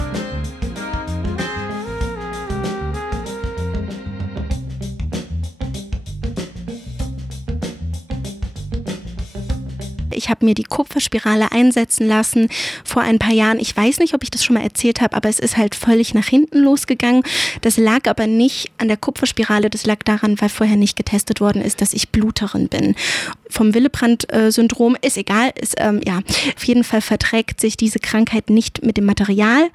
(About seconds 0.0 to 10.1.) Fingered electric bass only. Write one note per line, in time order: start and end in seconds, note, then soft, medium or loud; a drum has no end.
0.00 0.11 C2 medium
0.14 muted fingered electric bass stroke soft
0.32 0.43 D2 medium
0.62 0.74 A#1 medium
0.94 muted fingered electric bass stroke medium
1.07 1.34 F2 medium
1.39 muted fingered electric bass stroke soft
1.56 1.68 G2 loud
1.87 1.99 A1 medium
2.01 2.42 A#1 loud
2.50 2.61 C2 medium
2.81 2.92 D2 medium
3.12 3.23 A#1 medium
3.44 muted fingered electric bass stroke soft
3.57 3.83 F2 medium
3.89 muted fingered electric bass stroke soft
4.06 4.32 G2 medium
4.51 4.92 C2 medium
4.99 5.11 D#2 loud
5.13 muted fingered electric bass stroke soft
5.30 5.42 E2 medium
5.61 5.73 C2 medium
5.93 muted fingered electric bass stroke soft
6.07 6.33 G1 medium
6.38 muted fingered electric bass stroke soft
6.55 6.67 A#1 loud
6.86 7.00 B1 medium
7.00 7.41 C2 medium
7.49 7.61 D#2 medium
7.63 muted fingered electric bass stroke soft
7.81 7.92 E2 medium
8.11 8.23 C2 medium
8.43 muted fingered electric bass stroke soft
8.56 8.83 G1 medium
8.88 muted fingered electric bass stroke soft
9.05 9.16 A#1 loud
9.35 9.50 B1 medium
9.50 9.91 C2 medium
9.99 10.10 D#2 medium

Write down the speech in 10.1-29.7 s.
Ich habe mir die Kupferspirale einsetzen lassen vor ein paar Jahren. Ich weiß nicht, ob ich das schon mal erzählt habe, aber es ist halt völlig nach hinten losgegangen. Das lag aber nicht an der Kupferspirale, das lag daran, weil vorher nicht getestet worden ist, dass ich Bluterin bin. Vom Willebrand-Syndrom ist egal, ist, ähm, ja, auf jeden Fall verträgt sich diese Krankheit nicht mit dem Material.